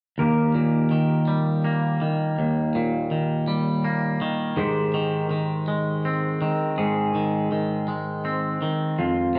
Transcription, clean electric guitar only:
0.18 2.01 D#2 soft
0.55 2.38 A#2 soft
0.91 2.00 D#3 soft
1.28 3.47 G3 soft
1.64 3.48 A#3 soft
2.02 3.10 D#3 soft
2.39 4.22 D#2 soft
2.75 4.57 A#2 soft
3.11 4.20 D#3 soft
3.48 4.60 G3 soft
3.85 4.58 A#3 soft
4.21 4.58 D#3 soft
4.57 6.41 G#2 soft
4.94 5.30 D#3 soft
5.31 6.40 D#3 soft
5.68 7.88 G#3 soft
6.05 8.24 C4 soft
6.42 7.14 D#3 soft
6.78 8.62 G#2 soft
7.15 7.51 D#3 soft
7.52 8.61 D#3 soft
7.88 9.38 G#3 soft
8.25 9.38 C4 soft
8.62 8.99 D#3 soft
8.99 9.38 F2 soft
9.35 9.38 C3 soft

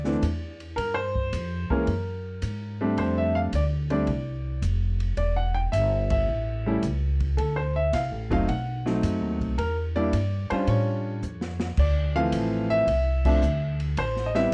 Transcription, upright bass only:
0.00 0.21 D2 medium
0.22 0.76 E2 medium
0.77 1.31 G2 medium
1.33 1.68 F2 medium
1.70 muted upright bass stroke soft
1.87 2.41 F#2 medium
2.42 2.96 G#2 medium
2.97 3.51 F2 medium
3.53 4.06 D2 medium
4.07 4.61 C2 medium
4.62 5.16 F1 medium
5.17 5.71 E1 medium
5.73 6.26 G1 medium
6.27 6.81 A1 medium
6.83 7.36 C#2 medium
7.37 7.91 D2 medium
7.93 8.11 C2 medium
8.11 8.29 A1 medium
8.30 8.47 F1 medium
8.48 9.01 B1 medium
9.03 9.21 F#2 medium
9.21 9.39 D#2 medium
9.39 9.56 B1 medium
9.58 10.11 E2 medium
10.13 10.48 G2 medium
10.51 muted upright bass stroke soft
10.67 11.21 A2 medium
11.23 11.76 F2 medium
11.77 12.31 D2 medium
12.32 12.86 A1 medium
12.87 13.41 C2 medium
13.42 13.95 D2 medium
13.97 14.51 A1 medium

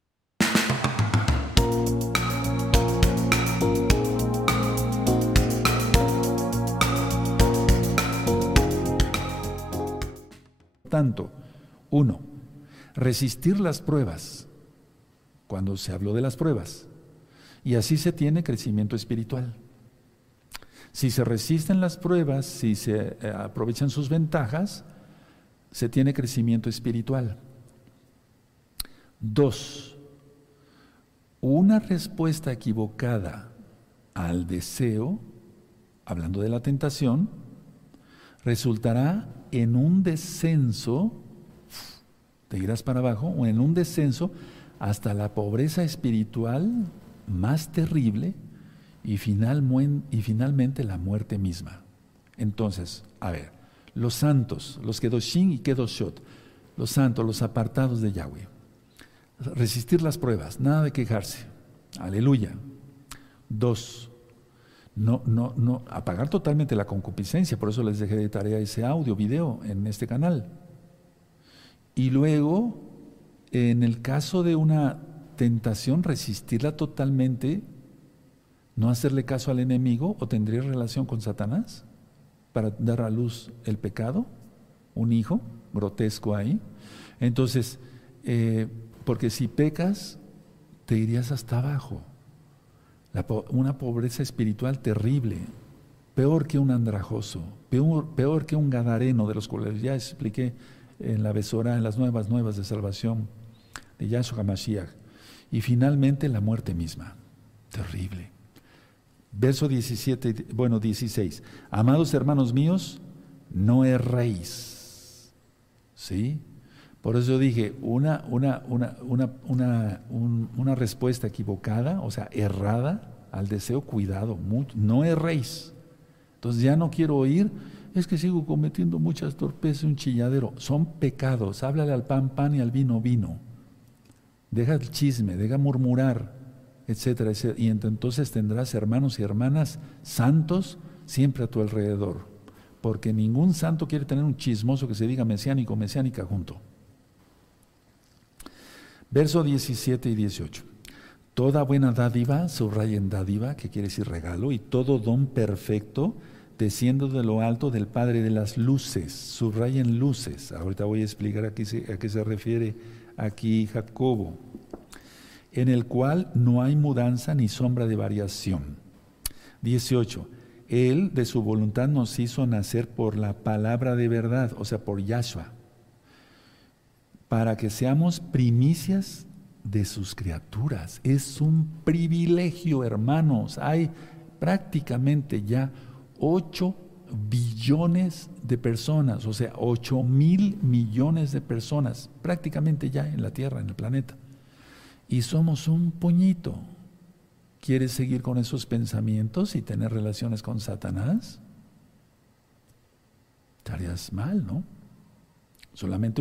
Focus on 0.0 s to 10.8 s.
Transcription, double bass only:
1.57 1.78 A#1 medium
1.86 2.07 A#1 medium
2.15 2.36 A#1 medium
2.45 2.66 A#1 medium
2.74 2.95 A#1 medium
3.03 3.24 A#1 loud
3.32 3.53 A#1 medium
3.61 3.82 G#1 medium
3.90 4.11 A#1 medium
4.19 4.40 A#1 medium
4.49 4.69 A#1 medium
4.78 4.98 A#1 medium
5.07 5.28 A#1 medium
5.36 5.57 A#1 medium
5.65 5.86 A#1 medium
5.94 6.36 A#1 medium
6.52 6.73 A#1 medium
6.81 7.02 A#1 medium
7.10 7.31 A#1 medium
7.40 7.61 A#1 medium
7.69 7.90 A#1 medium
7.98 8.26 A#1 medium
8.27 8.48 F#1 medium
8.56 8.77 F1 loud
8.85 9.06 F1 medium
9.14 9.35 F1 medium
9.43 9.64 F1 medium
9.72 9.93 F1 loud
10.02 10.23 F1 medium
10.31 10.52 F1 medium
10.60 10.81 F#1 medium

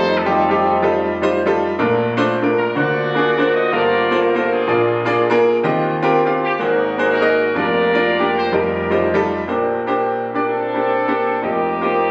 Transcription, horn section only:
0.00 0.16 D#4 medium
0.00 0.16 A4 medium
0.00 0.17 C5 loud
0.17 1.09 C4 medium
0.17 1.09 D#4 medium
0.17 0.84 A4 medium
2.58 2.75 A#4 medium
2.75 3.68 F4 medium
2.75 3.68 F#4 medium
2.75 3.54 D5 medium
3.54 3.72 D#5 loud
3.71 4.49 F4 medium
3.71 4.21 A#4 medium
3.71 4.21 D5 loud
4.22 4.51 A#4 medium
4.50 5.42 D4 medium
4.50 5.42 F4 medium
4.50 5.17 G#4 loud
6.44 6.60 G4 medium
6.60 7.08 D#4 medium
6.60 7.08 F#4 medium
6.60 7.09 A#4 medium
7.09 7.54 D#4 medium
7.09 7.54 F#4 medium
7.09 7.54 A#4 loud
7.57 8.50 F4 medium
7.57 8.49 A#4 medium
7.57 8.35 D5 loud
8.36 8.53 C5 loud
8.55 9.47 D#4 medium
8.55 9.47 G4 medium
8.55 9.28 A#4 medium
10.45 11.39 C4 medium
10.45 11.39 D4 medium
10.45 11.39 A4 medium
11.43 12.11 A#3 medium
11.43 12.11 D#4 medium
11.43 12.11 G4 loud

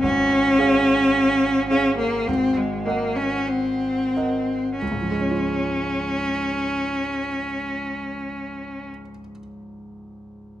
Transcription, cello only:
0.03 1.67 C#4 medium
1.70 1.98 C#4 medium
1.98 2.29 A#3 medium
2.28 2.58 C4 medium
2.56 2.87 G#3 medium
2.85 3.18 A#3 medium
3.16 3.50 C#4 medium
3.48 4.77 C4 medium
4.78 8.87 C#4 medium

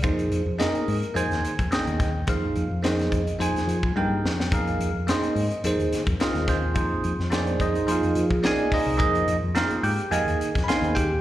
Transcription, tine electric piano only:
0.03 0.40 A#3 medium
0.03 0.41 D#4 medium
0.03 0.41 G#4 medium
0.03 0.56 C5 medium
0.58 0.96 A#3 medium
0.58 0.96 D#4 medium
0.58 0.96 G#4 medium
0.58 1.12 A#4 medium
0.58 0.96 D#5 medium
1.14 1.52 A#3 medium
1.14 1.52 D#4 medium
1.14 1.52 G#4 medium
1.14 1.53 C5 medium
1.14 1.68 G#5 medium
1.71 2.08 A#3 medium
1.71 2.08 D#4 medium
1.71 2.09 G#4 medium
1.71 2.09 D#5 medium
1.71 2.25 G5 medium
2.27 2.64 A#3 medium
2.27 2.64 D#4 medium
2.27 2.64 G#4 medium
2.27 2.65 C5 medium
2.27 2.81 F5 medium
2.83 3.20 A#3 medium
2.83 3.20 D#4 medium
2.83 3.21 G#4 medium
2.83 3.21 C5 medium
2.83 3.36 D#5 medium
3.39 3.76 A#3 medium
3.39 3.76 D#4 medium
3.39 3.77 G#4 medium
3.39 3.77 C5 medium
3.39 3.93 G#5 medium
3.96 4.32 A#3 medium
3.96 4.33 D#4 medium
3.96 4.33 G#4 medium
3.96 4.33 A#4 medium
3.96 4.49 G5 medium
4.51 4.88 A#3 medium
4.51 4.88 D#4 medium
4.51 4.89 G#4 medium
4.51 4.89 A#4 medium
4.51 5.05 F5 medium
5.07 5.44 A#3 medium
5.07 5.45 D#4 medium
5.07 5.45 G#4 medium
5.07 5.45 C5 medium
5.07 5.61 D#5 medium
5.65 6.01 A#3 medium
5.65 6.01 D#4 medium
5.65 6.01 G#4 medium
5.65 6.02 C5 medium
6.20 6.57 A#3 medium
6.20 6.57 D#4 medium
6.20 6.48 F4 medium
6.20 6.48 G#4 medium
6.20 6.48 C5 medium
6.20 6.57 D#5 medium
6.20 6.48 F5 medium
6.49 7.29 C4 medium
6.49 7.29 F4 medium
6.49 6.75 G#4 medium
6.49 6.75 C5 medium
6.75 7.12 A#3 medium
6.75 7.12 D#4 medium
6.75 7.13 G#4 medium
6.75 7.13 C5 medium
7.30 7.68 A#3 medium
7.30 7.61 D#4 medium
7.30 7.60 G#4 medium
7.30 7.60 C5 medium
7.30 7.60 D5 medium
7.35 7.61 D4 medium
7.61 7.86 D#4 medium
7.61 7.87 G#4 medium
7.61 7.87 C5 medium
7.61 7.88 D#5 medium
7.87 8.24 A#3 medium
7.87 8.24 D#4 medium
7.87 8.70 F4 medium
7.87 7.90 G#4 medium
7.87 8.25 C5 medium
7.91 8.43 G#4 medium
7.91 8.45 F5 medium
8.43 8.80 A#3 medium
8.43 8.72 D#4 medium
8.43 8.72 G#4 medium
8.43 8.81 D5 medium
8.43 8.72 D#5 medium
8.43 8.73 F5 medium
8.43 8.72 G#5 medium
8.73 8.96 D#4 medium
8.73 8.97 G#4 medium
8.73 9.53 C5 medium
8.73 8.98 D#5 medium
8.97 9.35 A#3 medium
8.97 9.36 D#4 medium
8.97 9.36 G#4 medium
8.97 9.36 D#5 medium
9.55 9.92 A#3 medium
9.55 9.92 D#4 medium
9.55 9.84 F4 medium
9.55 9.93 G#4 medium
9.55 9.93 A#4 medium
9.55 9.84 C5 medium
9.55 9.84 F5 medium
9.83 10.11 G4 medium
9.83 10.11 G5 medium
10.11 10.48 A#3 medium
10.11 10.49 D#4 medium
10.11 10.49 G#4 medium
10.11 10.93 D#5 medium
10.11 10.68 F5 medium
10.11 10.67 G#5 medium
10.64 10.68 B5 medium
10.68 11.05 A#3 medium
10.68 11.06 D#4 medium
10.68 11.06 G#4 medium
10.68 10.96 C5 medium
10.68 10.96 F5 medium
10.68 10.96 G#5 medium
10.68 10.96 C6 medium
10.95 11.20 G4 medium
10.95 11.20 G5 medium

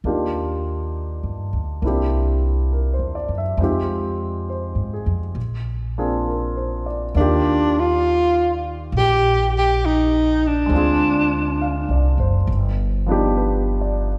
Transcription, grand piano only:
0.05 1.80 A#3 soft
0.05 1.83 D4 soft
0.05 1.84 D#4 soft
0.05 1.84 F4 soft
0.05 1.84 G4 soft
1.82 3.59 A#3 soft
1.82 3.58 C4 soft
1.82 3.60 D4 soft
1.82 3.60 E4 soft
1.87 3.61 G4 soft
2.72 3.14 A#4 soft
2.94 3.32 C5 soft
3.15 3.42 D5 soft
3.38 3.68 E5 soft
3.58 5.36 G#3 soft
3.58 5.36 C4 soft
3.58 5.37 D#4 soft
3.62 5.38 F4 soft
3.62 5.38 G4 soft
4.50 5.19 C5 soft
4.94 5.55 G#4 soft
5.98 7.14 A#3 soft
5.98 7.16 C4 soft
5.98 7.16 D4 soft
5.98 7.16 F4 soft
5.98 7.16 G#4 soft
6.28 6.85 A#4 soft
6.57 7.03 C5 soft
6.86 7.15 D5 soft
7.15 10.72 D#3 soft
7.15 10.71 A#3 soft
7.15 10.71 D5 soft
7.20 10.73 F4 soft
7.20 8.96 G4 medium
8.98 10.73 G4 soft
10.66 12.45 G#3 soft
10.66 12.47 C4 soft
10.72 12.48 D4 soft
10.72 12.49 F4 soft
10.78 12.51 G#4 soft
11.62 12.17 F5 soft
11.91 12.36 D5 soft
12.20 12.65 C5 soft
13.06 14.18 F3 soft
13.06 14.18 B3 soft
13.06 14.18 D4 soft
13.06 14.18 D#4 soft
13.12 14.18 G4 medium
13.37 14.06 B4 soft
13.81 14.18 D5 soft

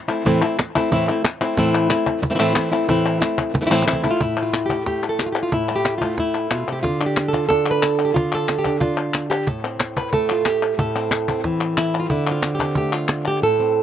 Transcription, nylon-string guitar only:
0.08 0.25 A3 soft
0.08 0.25 C4 soft
0.08 0.24 E4 medium
0.25 0.41 A2 medium
0.25 0.42 E3 medium
0.25 0.42 A3 medium
0.25 0.42 C4 medium
0.25 0.41 E4 medium
0.42 0.59 A3 soft
0.42 0.59 C4 soft
0.42 0.58 E4 soft
0.59 muted nylon-string guitar stroke medium
0.75 0.91 A3 soft
0.75 0.91 C4 medium
0.75 0.91 E4 medium
0.91 1.07 A2 medium
0.91 1.08 E3 medium
0.91 1.08 A3 loud
0.91 1.08 C4 medium
0.91 1.08 E4 medium
1.09 1.24 A3 soft
1.09 1.24 C4 soft
1.09 1.24 E4 medium
1.24 muted nylon-string guitar stroke medium
1.41 1.57 A3 soft
1.41 1.57 C4 soft
1.41 1.57 E4 medium
1.58 1.90 A2 medium
1.58 1.90 E3 medium
1.58 1.90 A3 medium
1.58 1.90 C4 medium
1.58 1.89 E4 medium
1.90 2.22 A3 soft
1.90 2.22 C4 medium
1.90 2.22 E4 medium
2.22 muted nylon-string guitar stroke medium
2.30 2.34 E3 soft
2.30 2.34 A3 medium
2.30 2.34 C4 medium
2.30 2.35 E4 medium
2.35 2.38 E3 medium
2.35 2.38 A3 medium
2.35 2.39 C4 medium
2.35 2.39 E4 medium
2.39 2.55 A2 medium
2.39 2.54 E3 medium
2.39 2.54 A3 medium
2.39 2.55 C4 medium
2.39 2.56 E4 medium
2.55 2.71 E3 medium
2.55 2.72 A3 medium
2.55 2.72 C4 medium
2.55 2.70 E4 medium
2.72 2.88 A3 soft
2.72 2.88 C4 soft
2.72 2.88 E4 medium
2.88 3.21 A2 medium
2.88 3.21 E3 medium
2.88 3.21 A3 medium
2.88 3.21 C4 medium
2.88 3.19 E4 medium
3.21 3.53 A3 soft
3.21 3.54 C4 soft
3.21 3.53 E4 medium
3.54 muted nylon-string guitar stroke medium
3.61 3.64 E3 soft
3.61 3.65 A3 soft
3.61 3.65 C4 medium
3.61 3.66 E4 soft
3.66 3.69 E3 medium
3.66 3.70 A3 medium
3.66 3.70 C4 medium
3.66 3.70 E4 medium
3.70 3.86 A2 medium
3.70 3.86 E3 medium
3.70 3.86 A3 medium
3.70 3.87 C4 medium
3.70 3.87 E4 medium
3.87 4.03 E3 soft
3.87 4.03 A3 soft
3.87 4.04 C4 medium
3.87 4.03 E4 medium
4.04 4.21 A3 soft
4.04 4.10 C4 soft
4.04 4.20 E4 medium
4.11 4.21 F4 medium
4.20 5.52 A2 medium
4.20 4.76 E4 medium
4.38 4.70 A3 soft
4.43 4.64 F4 medium
4.66 4.86 G4 medium
4.70 4.86 A3 soft
4.86 5.71 A3 medium
4.86 5.09 G4 medium
5.09 5.21 A4 medium
5.21 5.26 G4 medium
5.26 5.31 F4 medium
5.32 5.42 G4 medium
5.43 5.53 F4 medium
5.53 6.51 A2 medium
5.53 6.08 E4 medium
5.71 6.03 A3 soft
5.76 5.97 G4 medium
5.98 6.19 F4 medium
6.03 6.18 A3 soft
6.19 6.84 A3 soft
6.19 6.85 E4 medium
6.51 6.67 B2 soft
6.51 6.72 F4 medium
6.68 6.84 C3 soft
6.72 6.82 G4 medium
6.83 8.14 D3 medium
6.83 7.05 F4 medium
7.01 7.49 D4 soft
7.06 7.33 G4 medium
7.28 7.47 A4 medium
7.34 8.04 F4 soft
7.49 8.14 D4 medium
7.49 7.71 A4 medium
7.71 7.82 B4 medium
7.82 8.33 A4 medium
8.05 8.14 G4 medium
8.14 9.47 D3 medium
8.14 8.58 F4 medium
8.35 8.91 A4 medium
8.59 8.80 G4 medium
8.67 8.81 D4 soft
8.80 9.46 D4 medium
8.80 9.30 F4 medium
9.30 9.47 G4 medium
9.47 10.77 A2 medium
9.47 9.96 A4 medium
9.64 10.96 C4 soft
9.98 10.13 B4 medium
10.13 11.44 A3 soft
10.13 10.63 A4 medium
10.31 10.47 F4 medium
10.47 10.95 G4 medium
10.78 12.10 A2 medium
10.78 11.77 A4 medium
10.96 11.29 C4 soft
11.29 12.14 C4 soft
11.45 12.08 E3 medium
11.78 11.99 E4 medium
12.00 12.10 F4 medium
12.11 13.42 D3 medium
12.11 12.31 E4 medium
12.29 12.60 C4 soft
12.29 12.54 F4 medium
12.55 12.76 G4 medium
12.61 13.59 C4 soft
12.77 13.83 A3 medium
12.77 12.93 G4 medium
12.93 13.25 F4 medium
13.28 13.43 G4 medium
13.42 13.83 A2 medium
13.42 13.83 A4 medium
13.60 13.83 C4 soft

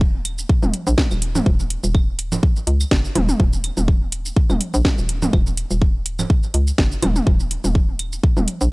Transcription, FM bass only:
0.00 0.44 D#1 medium
0.63 0.70 D#1 loud
0.87 0.95 A#1 loud
1.11 1.41 D#1 medium
1.46 1.77 D#1 loud
1.84 2.38 D#1 medium
2.67 2.85 C#2 medium
2.91 3.09 F#1 medium
3.15 3.33 D#1 loud
3.40 3.71 D#1 loud
3.77 4.31 D#1 medium
4.50 4.57 D#1 loud
4.74 4.82 A#1 loud
4.98 5.28 D#1 medium
5.33 5.64 D#1 loud
5.71 6.25 D#1 medium
6.54 6.72 C#2 medium
6.78 6.96 F#1 medium
7.02 7.20 D#1 loud
7.27 7.58 D#1 medium
7.64 8.18 D#1 medium
8.37 8.45 D#1 loud
8.61 8.69 A#1 loud

